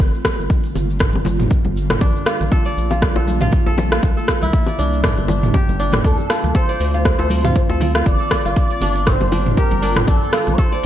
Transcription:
0.00 analog synth bass G1, ambient pad D3 G3 A#3 F4, kick, shaker
0.14 shaker
0.25 kick, cross-stick, low bongo, muted conga, shaker
0.38 analog synth bass G1, high conga, shaker
0.50 kick, shaker
0.64 muted conga, shaker
0.75 analog synth bass G1, low bongo, low conga, shaker
0.90 shaker
0.99 kick, cross-stick, mid tom, muted conga, shaker
1.13 analog synth bass G1, low bongo, high conga
1.25 high bongo, high conga, low conga, shaker
1.40 mid tom, high conga, shaker
1.50 kick, muted conga, shaker
1.65 analog synth bass G1, low bongo, high conga
1.77 shaker
1.90 cross-stick, mid tom, high bongo, muted conga, high conga, shaker
2.01 analog synth bass A#1, ambient pad A3 A#3 F4, kora D4, kick, low bongo, shaker
2.16 shaker
2.26 kora F4, cross-stick, muted conga, shaker
2.41 analog synth bass A#1, high conga, low conga, shaker
2.52 kora A4, kick, low bongo, shaker
2.65 kora D5, muted conga, shaker
2.77 analog synth bass A#1, shaker
2.91 kora F4, low bongo, shaker
3.02 kick, cross-stick, muted conga, high conga, shaker
3.16 analog synth bass A#1, kora A4, high bongo
3.27 high conga, shaker
3.41 kora F4, mid tom, low bongo, low conga, shaker
3.52 kick, muted conga, high conga, shaker
3.66 analog synth bass A#1, kora A4, high bongo
3.78 high bongo, low bongo, high conga, low conga, shaker
3.92 kora F4, cross-stick, muted conga, shaker
4.03 analog synth bass C2, ambient pad C3 G3 E4, kick, shaker
4.17 kora A4, shaker
4.27 kick, cross-stick, low bongo, muted conga, shaker
4.42 analog synth bass C2, kora E4, high conga, low conga, shaker
4.53 kick, shaker
4.67 kora D5, low bongo, muted conga, shaker
4.78 analog synth bass C2, kora D4, low conga, shaker
4.93 shaker
5.04 kora D4, kick, cross-stick, mid tom, muted conga, shaker
5.18 analog synth bass G1, low bongo, high conga, shaker
5.28 kora D4, high bongo, high conga, low conga, shaker
5.43 mid tom, high conga, shaker
5.54 kora G4, kick, low bongo, muted conga, shaker
5.68 analog synth bass G1, high conga, shaker
5.80 kora D4, shaker
5.93 cross-stick, mid tom, high bongo, muted conga, high conga, shaker
6.04 analog synth bass D2, ambient pad D3 A3 C4 F4, kora D4, analog synth lead A4, kick, closed hi-hat, shaker
6.18 low bongo, shaker
6.30 kora F4, cross-stick, open hi-hat, muted conga, shaker
6.44 analog synth bass D2, closed hi-hat, high conga, low conga, shaker
6.55 kora A4, analog synth lead C5, kick, closed hi-hat, low bongo, shaker
6.69 kora D5, closed hi-hat, muted conga, shaker
6.80 analog synth bass D2, open hi-hat, shaker
6.94 kora F4, closed hi-hat, shaker
7.05 analog synth lead C5, kick, cross-stick, closed hi-hat, low bongo, muted conga, high conga, shaker
7.19 analog synth bass D2, kora A4, closed hi-hat, high bongo
7.30 open hi-hat, high conga, shaker
7.44 kora F4, mid tom, low bongo, low conga, shaker
7.56 kick, closed hi-hat, muted conga, high conga, shaker
7.69 analog synth bass D2, kora A4, closed hi-hat, high bongo
7.80 open hi-hat, high bongo, high conga, low conga, shaker
7.95 kora F4, cross-stick, closed hi-hat, low bongo, muted conga, shaker
8.06 analog synth bass G1, ambient pad G3 A#3 F4, analog synth lead D5, kick, closed hi-hat, shaker
8.20 kora A4, shaker
8.31 kick, cross-stick, open hi-hat, low bongo, muted conga, shaker
8.45 analog synth bass G1, kora F4, closed hi-hat, high conga, shaker
8.56 analog synth lead D5, kick, closed hi-hat, shaker
8.70 kora D5, closed hi-hat, muted conga, shaker
8.81 analog synth bass G1, kora D4, open hi-hat, low bongo, low conga, shaker
8.96 closed hi-hat, shaker
9.06 kora C4, analog synth lead C5, kick, cross-stick, closed hi-hat, mid tom, muted conga, shaker
9.21 analog synth bass G1, closed hi-hat, low bongo, high conga
9.31 kora D4, open hi-hat, high bongo, high conga, low conga, shaker
9.46 mid tom, high conga, shaker
9.57 kora G4, analog synth lead A#4, kick, closed hi-hat, muted conga, shaker
9.71 analog synth bass G1, closed hi-hat, low bongo, high conga
9.82 kora D4, open hi-hat, shaker
9.96 cross-stick, closed hi-hat, mid tom, high bongo, muted conga, high conga, shaker
10.07 analog synth bass A#1, ambient pad D3 A3 A#3, kora D4, analog synth lead A4, kick, closed hi-hat, low bongo, shaker
10.22 shaker
10.33 kora F4, cross-stick, open hi-hat, muted conga, shaker
10.47 analog synth bass A#1, closed hi-hat, high conga, low conga, shaker
10.52 analog synth lead D5
10.58 kora A4, analog synth lead C5, kick, closed hi-hat, low bongo, shaker
10.72 kora D5, closed hi-hat, muted conga, shaker

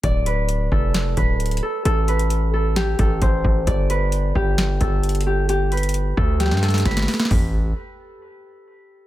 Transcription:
0.03 808-style bass D1, harp D5, kick, closed hi-hat
0.26 harp B4, closed hi-hat
0.49 closed hi-hat
0.72 808-style bass F1, harp A4, kick
0.94 snare, closed hi-hat
1.17 808-style bass D1, harp B4, kick, closed hi-hat
1.40 closed hi-hat
1.46 closed hi-hat
1.51 closed hi-hat
1.57 closed hi-hat
1.63 harp A4
1.85 808-style bass A1, harp A4, closed hi-hat
2.08 harp B4, closed hi-hat
2.19 closed hi-hat
2.30 closed hi-hat
2.54 harp A4
2.76 harp G4, snare, closed hi-hat
2.99 808-style bass A1, harp A4, kick, closed hi-hat
3.22 808-style bass A1, harp C5, kick, closed hi-hat
3.44 808-style bass A1, kick
3.67 808-style bass G1, harp D5, kick, closed hi-hat
3.90 harp B4, closed hi-hat
4.12 closed hi-hat
4.35 808-style bass G1, harp G4, kick
4.58 snare, closed hi-hat
4.81 808-style bass G1, harp A4, kick, closed hi-hat
5.03 closed hi-hat
5.09 closed hi-hat
5.15 closed hi-hat
5.21 closed hi-hat
5.26 harp G4
5.49 harp G4, closed hi-hat
5.72 harp B4, closed hi-hat
5.77 closed hi-hat
5.83 closed hi-hat
5.89 closed hi-hat
5.94 closed hi-hat
6.17 808-style bass D2, harp A4, kick
6.40 harp G4, snare, closed hi-hat
6.46 snare
6.51 808-style bass G2, snare
6.57 snare
6.63 harp A4, snare, closed hi-hat
6.68 snare, closed hi-hat
6.74 snare, closed hi-hat
6.80 snare
6.85 808-style bass G1, harp B4, kick, snare, closed hi-hat
6.91 snare
6.97 snare, closed hi-hat
7.02 snare
7.08 snare, open hi-hat
7.14 snare
7.20 snare
7.25 snare
7.31 808-style bass A1, kick, floor tom, open hi-hat

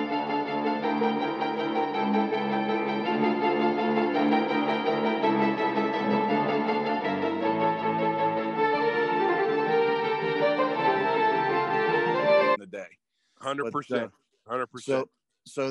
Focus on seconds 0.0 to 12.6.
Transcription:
0.10 cello section D2, double bass section D2, viola section D4, violin section A4 F5
0.28 viola section D4, violin section A4 F5
0.45 cello section D2, double bass section D2, viola section D4, violin section A4 F5
0.64 viola section D4, violin section A4 F5
0.83 cello section D2, double bass section D2, viola section E4, violin section A#4 G5
1.01 viola section E4, violin section A#4 G5
1.20 cello section D2, double bass section D2, viola section E4, violin section A#4 G5
1.39 viola section E4, violin section A#4 G5
1.57 cello section D2, double bass section D2, viola section E4, violin section A#4 G5
1.74 viola section E4, violin section A#4 G5
1.93 cello section C#2, double bass section C#2, viola section E4, violin section A4 G5
2.12 viola section E4, violin section A4 G5
2.31 cello section C#2, double bass section C#2, viola section E4, violin section A4 G5
2.50 viola section E4, violin section A4 G5
2.68 cello section C#2, double bass section C#2, viola section E4, violin section A4 G5
2.85 viola section E4, violin section A4 G5
3.03 cello section D2, double bass section D2, viola section F4, violin section A4 F5
3.21 viola section F4, violin section A4 F5
3.40 cello section D2, double bass section D2, viola section F4, violin section A4 F5
3.58 viola section F4, violin section A4 F5
3.77 cello section D2, double bass section D2, viola section F4, violin section A4 F5
3.95 viola section F4, violin section A4 F5
4.13 double bass section D2, cello section D2, viola section E4, violin section A#4 G5
4.30 viola section E4, violin section A#4 G5
4.48 double bass section D2, cello section D2, viola section E4, violin section A#4 G5
4.67 viola section E4, violin section A#4 G5
4.85 cello section D2, double bass section D2, viola section E4, violin section A#4 G5
5.03 viola section E4, violin section A#4 G5
5.22 double bass section C#2, cello section C#2, viola section E4, violin section A4 E5
5.39 viola section E4, violin section A4 E5
5.57 cello section C#2, double bass section C#2, viola section E4, violin section A4 E5
5.75 viola section E4, violin section A4 E5
5.93 cello section C#2, double bass section C#2, viola section E4, violin section A4 E5
6.10 viola section E4, violin section A4 E5
6.29 double bass section D2, cello section D2, viola section D4, violin section A4 F5
6.47 viola section D4, violin section A4 F5
6.67 double bass section D2, cello section D2, viola section D4, violin section A4 F5
6.85 viola section D4, violin section A4 F5
7.03 double bass section G1, cello section G2, viola section E4, violin section A#4 E5
7.22 viola section E4, violin section A#4 E5
7.41 double bass section A1, cello section A2, viola section E4, violin section A4 C#5
7.60 viola section E4, violin section A4 C#5
7.78 double bass section A1, cello section A2, viola section E4, violin section C#5
7.83 violin section A4
7.98 viola section E4, violin section A4 C#5
8.17 double bass section A1, cello section A2, viola section E4, violin section A4 C#5
8.36 viola section E4, violin section A4 C#5
8.55 double bass section D2, cello section D3, violin section A4 A5
8.73 double bass section D2, cello section D3, violin section D5 A5
8.82 violin section A#4
8.92 double bass section D2, cello section D3, viola section F4, violin section A5
9.01 violin section A4
9.10 double bass section D2, cello section D3, violin section A5
9.19 violin section G4
9.28 double bass section D2, cello section D3, violin section F4 A5, viola section A4
9.38 violin section G4
9.47 double bass section D2, cello section D3, violin section A5
9.57 violin section A4
9.65 double bass section D2, cello section D3, viola section G4, violin section A#4 G5
9.84 double bass section D2, cello section D3, violin section G5
10.02 double bass section D2, cello section D3, violin section A4 G5
10.20 double bass section D2, cello section D3, violin section A#4 G5
10.38 double bass section D2, cello section D3, viola section D4, violin section D5 G5
10.57 double bass section D2, cello section D3, violin section C5 G5
10.67 violin section A#4
10.75 double bass section C#2, cello section C#3, viola section E4, violin section A4 A5
10.86 violin section G4
10.94 double bass section C#2, cello section C#3, violin section A5
11.04 violin section A#4
11.12 double bass section C#2, cello section C#3, violin section A4 A5
11.30 double bass section C#2, cello section C#3, violin section G4 A5
11.49 double bass section C#2, cello section C#3, violin section F4 A5, viola section A4
11.68 double bass section C#2, cello section C#3, violin section G4 A5
11.86 double bass section D2, cello section D3, viola section F4, violin section A4 A5
11.94 violin section A#4
12.04 double bass section D2, cello section D3, violin section A5
12.14 violin section C5
12.22 double bass section D2, cello section D3, viola section G4, violin section D5 A5
12.39 double bass section D2, cello section D3, violin section C5 A5

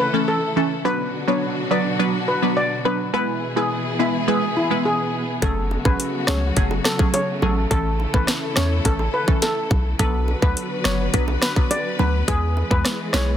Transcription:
Already playing: string section C#3 E3 A3 E4 A4
0.00 steel pan B4
0.13 synth pluck E3 A3 C#4 A4
0.28 steel pan A4
0.56 synth pluck E3 A3 C#4 A4
0.85 string section B2 D3 F#3 D4 F#4, synth pluck F#3 B3 D4 B4, steel pan B4
1.28 synth pluck F#3 B3 D4 B4, steel pan C#5
1.71 synth pluck F#3 B3 D4 B4, steel pan D5
1.99 synth pluck F#3 B3 D4 B4
2.28 steel pan B4
2.42 synth pluck F#3 B3 D4 B4
2.57 steel pan D5
2.85 synth pluck F#3 B3 D4 B4, steel pan B4
3.13 string section B2 E3 B3 E4 G#4, synth pluck G#3 B3 E4 B4, steel pan B4
3.56 synth pluck G#3 B3 E4 B4, steel pan G#4
3.99 synth pluck G#3 B3 E4 B4, steel pan E4
4.28 synth pluck G#3 B3 E4 B4, steel pan G#4
4.57 steel pan E4
4.70 synth pluck G#3 B3 E4 B4
4.85 steel pan G#4
5.42 808-style bass F#1, string section C#3 F#3 A3 F#4, synth pluck F#3 A3 C#4 G#4, steel pan A4, kick, closed hi-hat
5.71 high bongo
5.85 808-style bass A1, synth pluck F#3 A3 C#4 G#4, steel pan B4, kick
6.00 closed hi-hat
6.27 808-style bass C#2, synth pluck F#3 A3 C#4 G#4, steel pan C#5, cross-stick, snare
6.57 808-style bass F#1, synth pluck F#3 A3 C#4 G#4, kick, closed hi-hat
6.71 high bongo
6.84 steel pan A4, cross-stick, snare
6.99 synth pluck F#3 A3 C#4 G#4, kick
7.14 steel pan C#5, closed hi-hat, high bongo
7.42 808-style bass A1, synth pluck F#3 A3 C#4 G#4, steel pan A4, high bongo, low bongo
7.71 808-style bass A1, synth pluck E3 A3 C#4 A4, string section E3 E4 A4, steel pan A4, kick, closed hi-hat
8.00 high bongo
8.14 808-style bass A1, synth pluck E3 A3 C#4 A4, steel pan B4, kick
8.27 cross-stick, snare, closed hi-hat
8.56 808-style bass E2, synth pluck E3 A3 C#4 A4, steel pan C#5, cross-stick, snare
8.85 808-style bass A1, synth pluck E3 A3 C#4 A4, steel pan A4, kick, closed hi-hat
8.99 high bongo
9.14 steel pan B4
9.28 synth pluck E3 A3 C#4 A4, kick
9.42 steel pan A4, snare, closed hi-hat, high bongo
9.71 808-style bass B1, kick, high bongo, low bongo
9.99 808-style bass B1, string section D3 F#3 B3 F#4 B4, synth pluck F#3 B3 D4 B4, steel pan A4, kick, closed hi-hat
10.28 high bongo
10.42 808-style bass D2, synth pluck F#3 B3 D4 B4, steel pan B4, kick
10.57 closed hi-hat
10.84 808-style bass F#1, synth pluck F#3 B3 D4 B4, steel pan C#5, cross-stick, snare
11.14 808-style bass B1, synth pluck F#3 B3 D4 B4, kick, closed hi-hat
11.28 high bongo
11.42 steel pan B4, cross-stick, snare
11.56 synth pluck F#3 B3 D4 B4, kick
11.71 steel pan D5, closed hi-hat, high bongo
11.99 808-style bass D2, synth pluck F#3 B3 D4 B4, steel pan B4, high bongo, low bongo
12.28 808-style bass E2, string section E3 G#3 G#4, synth pluck G#3 B3 E4 B4, steel pan G#4, kick, closed hi-hat
12.57 high bongo
12.71 808-style bass E2, synth pluck G#3 B3 E4 B4, steel pan B4, kick
12.85 cross-stick, snare, closed hi-hat
13.13 808-style bass B1, synth pluck G#3 B3 E4 B4, steel pan C#5, cross-stick, snare, low bongo

